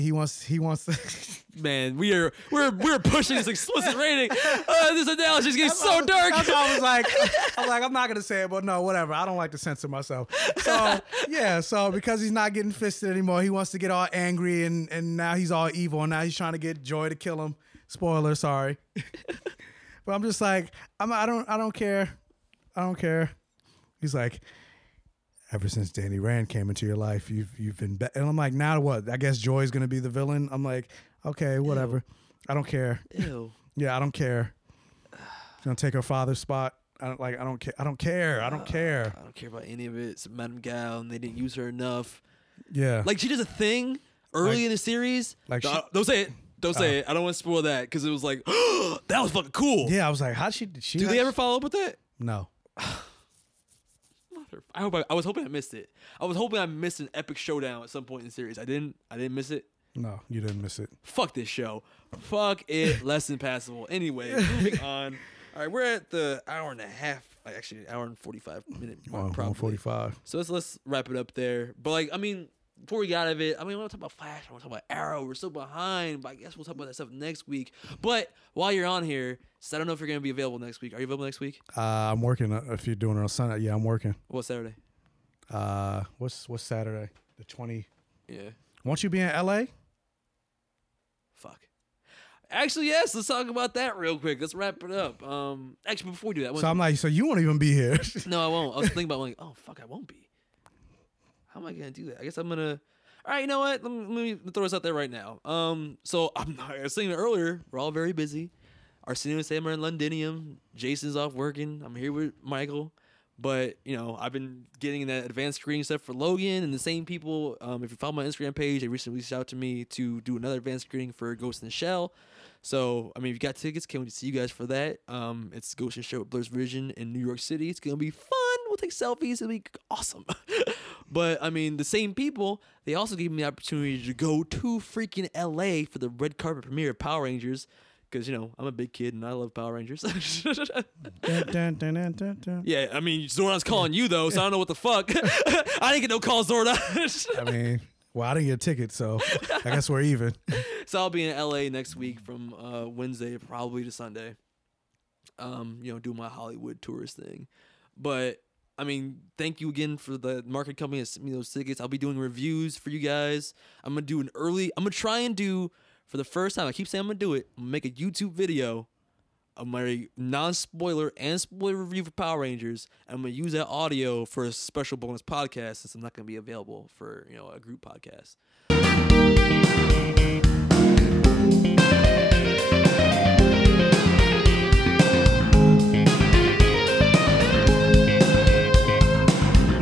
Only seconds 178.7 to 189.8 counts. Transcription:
Already playing: fm electric piano G3 A#3 D#4 A#4, lead electric guitar A#4
178.83 slap bass F2, lead electric guitar G4, closed hi-hat
178.96 slap bass E2
179.09 slap bass D#2, fm electric piano G3 A#3 D#4 A#4, lead electric guitar G4, kick, closed hi-hat
179.37 kick, closed hi-hat
179.50 slap bass D#3
179.63 snare, closed hi-hat
179.77 slap bass D#2
179.90 slap bass D#3, kick, closed hi-hat
180.17 slap bass D#3, kick, closed hi-hat
180.44 slap bass D#2, kick, closed hi-hat
180.70 slap bass D#2, fm electric piano G3 A#3 D#4 F4, snare, closed hi-hat
180.98 slap bass D2, kick, closed hi-hat
181.11 slap bass D#2
181.23 slap bass F2, fm electric piano F3 G#3 C4 G4, kick, closed hi-hat
181.51 closed hi-hat
181.64 slap bass F3
181.78 lead electric guitar C5, snare, closed hi-hat
181.91 slap bass F2, lead electric guitar D5
182.04 slap bass F3, lead electric guitar D#5, kick, closed hi-hat
182.18 lead electric guitar D5
182.31 slap bass F3, lead electric guitar C5, kick, closed hi-hat
182.45 lead electric guitar A#4
182.58 lead electric guitar C5, closed hi-hat
182.71 slap bass F2, lead electric guitar D5
182.85 lead electric guitar C5, snare, closed hi-hat
182.98 slap bass F2, lead electric guitar D#5
183.12 slap bass G2, lead electric guitar F5, closed hi-hat
183.25 slap bass F#2, lead electric guitar D5
183.38 slap bass F2, fm electric piano F3 G#3 C4 G4, lead electric guitar C5, kick, closed hi-hat
183.53 lead electric guitar A#4
183.65 lead electric guitar G#4, kick, closed hi-hat
183.79 slap bass F3, lead electric guitar C5
183.92 lead electric guitar G#4, snare, closed hi-hat
184.06 slap bass F2, lead electric guitar G4
184.19 slap bass F3, lead electric guitar A#4, kick, closed hi-hat
184.33 lead electric guitar G#4
184.46 slap bass F3, lead electric guitar G4, kick, closed hi-hat
184.72 kick, closed hi-hat
184.86 slap bass F2
184.99 lead electric guitar C5, snare, closed hi-hat
185.13 slap bass F2
185.26 slap bass A#1, kick, closed hi-hat
185.40 slap bass A1
185.52 slap bass G#1, fm electric piano D#3 G#3 C4 G#4, kick, closed hi-hat
185.79 closed hi-hat
185.93 slap bass G#2
186.06 lead electric guitar G#4, snare, closed hi-hat
186.20 slap bass G#1, lead electric guitar G4
186.33 slap bass G#2, lead electric guitar F4, kick, closed hi-hat
186.47 lead electric guitar G4
186.60 slap bass G#2, lead electric guitar G#4, kick, closed hi-hat
186.74 lead electric guitar A#4
186.87 lead electric guitar C5, closed hi-hat
187.00 slap bass G#1, lead electric guitar D5
187.14 lead electric guitar D#5, snare, closed hi-hat
187.27 slap bass G#1, lead electric guitar D5
187.40 slap bass A#1, lead electric guitar C5, closed hi-hat
187.53 slap bass A1
187.66 slap bass G#1, fm electric piano D#3 G#3 C4 G#4, kick, closed hi-hat
187.94 kick, closed hi-hat
188.07 slap bass G#2
188.21 snare, closed hi-hat
188.34 slap bass G#1
188.47 slap bass G#2, kick, closed hi-hat
188.74 kick, closed hi-hat
188.88 slap bass G#2
189.01 slap bass G#1, kick, closed hi-hat
189.14 slap bass G#1
189.28 snare, closed hi-hat
189.41 slap bass G1
189.55 slap bass C2, kick, closed hi-hat
189.68 slap bass B1

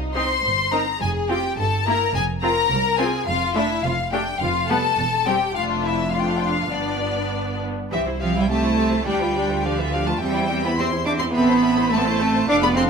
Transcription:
Already playing: cello section C2, double bass section C2, violin section D#4
0.15 viola section C4 D#4, violin section C5 C6
0.43 double bass section G1, cello section G2
0.72 viola section C4 D#4, violin section A#4 A#5
1.00 double bass section F1, cello section F2, violin section G#4 G#5
1.28 viola section C4 F4, violin section G4 G5
1.57 double bass section G1, cello section G2, violin section A4 A5
1.85 viola section A#3 E4, violin section A#4 A#5
2.14 double bass section F1, cello section F2, violin section G#4 G#5
2.42 viola section C4 F4, violin section A#4 A#5
2.71 double bass section C2, cello section C2
2.98 viola section C4 F4, violin section G#4 G#5
3.27 double bass section F1, cello section F2, violin section F4 F5
3.55 viola section A3 D4, violin section E4 E5
3.83 double bass section F1, cello section F2, violin section F4 F5
4.12 viola section A3 D4, violin section G4 G5
4.40 double bass section F1, cello section F2, violin section F4 F5
4.69 viola section G3 B3, violin section A4 A5
4.97 double bass section E1, cello section E2
5.26 viola section G3 C4, violin section G4 G5
5.54 double bass section F1, cello section F2, viola section A3 D4, violin section F4 F5
5.84 violin section E4 E5
6.11 viola section A3 D4, violin section F4 F5
6.20 violin section G5
6.29 violin section F5
6.38 violin section G5
6.46 violin section F5
6.71 double bass section G1, cello section G2, viola section B3 D4, violin section D4 D5
7.91 double bass section C2, cello section E3, viola section C4 G4, violin section E5
8.05 viola section E4, violin section C5
8.20 cello section F3, viola section C4 G4, violin section E5 F5
8.34 cello section G3, viola section E4, violin section C5 G5
8.49 cello section A3, viola section C4 G4, violin section E5 A5
8.63 viola section E4, violin section C5
8.78 viola section C4 G4, violin section E5
8.92 viola section E4, violin section C5
9.06 double bass section D2, cello section G3, viola section D4 G4, violin section D5 G5
9.20 viola section F4, violin section B4
9.35 viola section D4 G4, violin section D5
9.49 viola section F4, violin section B4
9.64 cello section F3, viola section D4 G4, violin section D5 F5
9.78 cello section E3, viola section F4, violin section B4 E5
9.92 cello section F3, viola section D4 G4, violin section D5 F5
10.07 cello section A3, viola section F4, violin section B4 A5
10.21 double bass section E2, cello section G3, viola section C4 G4, violin section E5 G5
10.35 viola section E4, violin section C5
10.49 viola section C4 G4, violin section E5
10.64 cello section B3, viola section E4, violin section C5 B5
10.77 cello section C4, viola section C4 G4, violin section E5 C6
10.91 viola section E4, violin section C5
11.05 viola section C4 G4, cello section D4, violin section E5 D6
11.19 cello section C4, viola section E4, violin section C5 C6
11.33 double bass section A1, cello section B3, viola section C4 A4, violin section E5 B5
11.47 viola section E4 C5, violin section C5
11.63 viola section C4 A4, violin section E5
11.77 viola section E4 C5, violin section C5
11.90 cello section A3, viola section C4 A4, violin section E5 A5
11.98 cello section B3
12.05 cello section A3, viola section E4 C5, violin section C5
12.18 viola section C4 A4, violin section E5
12.33 viola section E4 C5, violin section C5
12.47 double bass section F1, viola section D4 A4, cello section D4, violin section F5 D6
12.62 cello section B3, viola section F4, violin section D5 B5
12.76 cello section C4, viola section D4 A4, violin section F5 C6

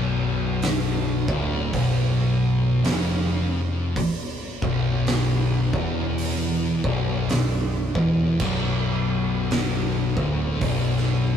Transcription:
Already playing: picked electric bass B0, distorted electric guitar B1
0.62 snare, open hi-hat
1.28 picked electric bass D1, distorted electric guitar D2, kick
1.73 picked electric bass B0, distorted electric guitar B1, kick, open hi-hat
2.84 picked electric bass F1, distorted electric guitar F2, snare, open hi-hat
3.96 muted picked electric bass stroke, muted distorted electric guitar stroke, kick, open hi-hat
4.62 picked electric bass B0, distorted electric guitar B1, kick
5.07 snare, open hi-hat
5.73 picked electric bass E1, distorted electric guitar E2, kick
6.18 open hi-hat
6.84 picked electric bass B0, distorted electric guitar B1, kick
7.28 picked electric bass B0, distorted electric guitar B1, snare, open hi-hat
7.95 picked electric bass E1, distorted electric guitar E2, kick
8.40 picked electric bass B0, distorted electric guitar B1, kick, crash
9.51 snare, open hi-hat
10.16 picked electric bass D1, distorted electric guitar D2, kick
10.61 picked electric bass B0, distorted electric guitar B1, kick, open hi-hat
10.97 snare

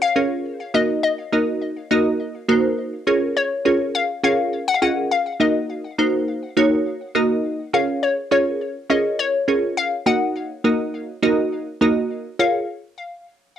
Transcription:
0.02 synth pluck F5
0.16 synth stab C#4 F4 G#4 A#4 C#5
0.74 synth stab A#3 D#4 F#4 A#4 D#5, synth pluck D#5
1.03 synth pluck D#5
1.32 synth stab A#3 D#4 F#4 A#4 D#5
1.91 synth stab A#3 D#4 F#4 A#4 D#5
2.49 synth stab A#3 D#4 F#4 A#4 C5
3.07 synth stab C#4 F4 G#4 A#4 C#5
3.37 synth pluck C#5
3.65 synth stab C#4 F4 G#4 A#4 C#5
3.95 synth pluck F5
4.24 synth stab C#4 F4 G#4 A#4 C#5, synth pluck F5
4.68 synth pluck F#5
4.74 synth pluck F5
4.82 synth stab C#4 F4 G#4 A#4 D#5, synth pluck F#5
5.11 synth pluck F5
5.40 synth stab A#3 D#4 F#4 A#4 D#5, synth pluck D#5
5.98 synth stab A#3 D#4 F#4 A#4 C5
6.57 synth stab A#3 D#4 F#4 A#4 C#5
7.15 synth stab A#3 D#4 F#4 A#4 D#5
7.73 synth stab C#4 F4 G#4 A#4 C#5, synth pluck F5
8.03 synth pluck C#5
8.31 synth stab C#4 F4 G#4 A#4 C#5, synth pluck C#5
8.90 synth stab C#4 F4 G#4 A#4 C#5, synth pluck D#5
9.19 synth pluck C#5
9.48 synth stab C#4 F4 G#4 A#4 C#5
9.77 synth pluck F5
10.06 synth stab A#3 D#4 F#4 A#4 D#5, synth pluck F#5
10.64 synth stab A#3 D#4 F#4 A#4 D#5
11.23 synth stab A#3 D#4 F#4 A#4 D#5
11.81 synth stab A#3 D#4 F#4 A#4 D#5
12.39 synth stab F4 G#4 A#4 C#5, synth pluck F5

